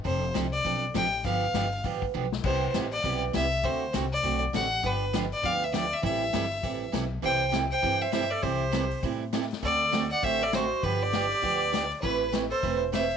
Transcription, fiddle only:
X:1
M:4/4
L:1/8
Q:"Swing" 1/4=200
K:C
V:1 name="Fiddle"
c2 z d2 z g2 | f4 z4 | c2 z d2 z e2 | c2 z d2 z ^f2 |
B2 z d f e d e | e6 z2 | g2 z g2 e e d | c4 z4 |
d3 ^f e d c2 | B d6 z | B2 z c2 z e2 |]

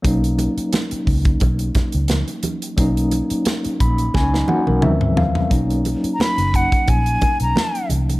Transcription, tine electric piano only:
X:1
M:4/4
L:1/16
Q:"Swing 16ths" 1/4=88
K:B
V:1 name="Tine electric piano"
z16 | z6 b2 [Cg] [F,D] [A,Ff] [CA] e2 =f2 | z16 |]
V:2 name="Tine electric piano"
[F,A,CD]16 | [F,A,CD]8 z4 [E,=F,=G,=CD]4 | [F,A,CD]16 |]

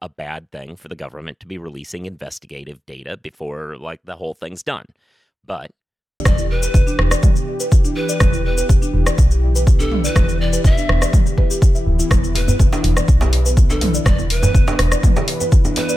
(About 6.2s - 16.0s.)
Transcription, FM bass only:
X:1
M:4/4
L:1/8
Q:1/4=123
K:Em
V:1 name="FM bass" clef=bass
E,,,2 E,,, E,,, z4 | E,,,2 E,,, E,,, B,,,4 | E,,,2 E,,, E,,, z3 D,,, | E,,,2 E,,, E,,, B,,,4 |
E,,,2 E,,, E,,, z4 |]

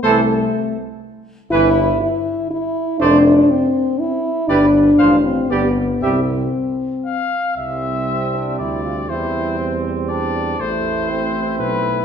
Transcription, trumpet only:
X:1
M:3/4
L:1/8
Q:1/4=120
K:C
V:1 name="Trumpet"
A z4 z | B z4 z | c z4 z | B z c z G z |
G z4 z | C6 | C4 D2 | E6 |]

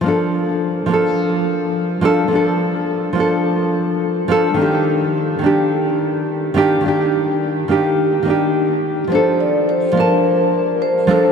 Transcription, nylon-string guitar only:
X:1
M:4/4
L:1/8
Q:"Swing 16ths" 1/4=106
K:Bb
V:1 name="Nylon-string guitar"
[F,B,DA]3 [F,B,DA]4 [F,B,DA] | [F,B,DA]3 [F,B,DA]4 [F,B,DA] | [E,B,DG]3 [E,B,DG]4 [E,B,DG] | [E,B,DG]3 [E,B,DG]2 [E,B,DG]3 |
[F,B,DA]3 [F,B,Da]4 [F,B,DA] |]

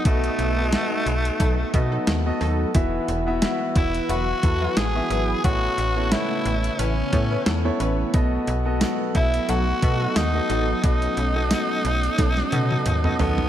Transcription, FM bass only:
X:1
M:4/4
L:1/16
Q:"Swing 16ths" 1/4=89
K:Bmix
V:1 name="FM bass" clef=bass
B,,,2 B,,,3 z B,,,2 B,,,2 B,,2 D,,2 D,,2 | E,,,2 E,,,3 z E,,,2 E,,,2 E,,2 A,,,2 G,,,2 | A,,,2 A,,,3 z A,,,2 A,,,2 A,,2 E,,2 A,,,2 | B,,,2 B,,,3 z B,,,2 B,,,2 B,,2 D,,2 A,,,2 |
B,,,2 B,,,3 z B,,,2 B,,,2 B,,2 D,,2 D,,2 |]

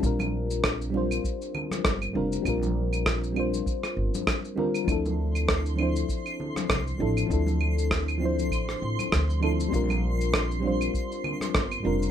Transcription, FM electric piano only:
X:1
M:4/4
L:1/8
Q:"Swing 16ths" 1/4=99
K:Bblyd
V:1 name="FM electric piano"
[G,CDFB]3 [G,CDFc]4 [G,CDFB] | [G,CDFB]3 [G,CDFc]4 [G,CDFB] | [F,CDEA]3 [F,CDEc]4 [F,CDEA] | [F,CDEA]3 [F,CDEc]4 [F,CDEA] |
[G,CDFB]3 [G,CDFc]4 [G,CDFB] |]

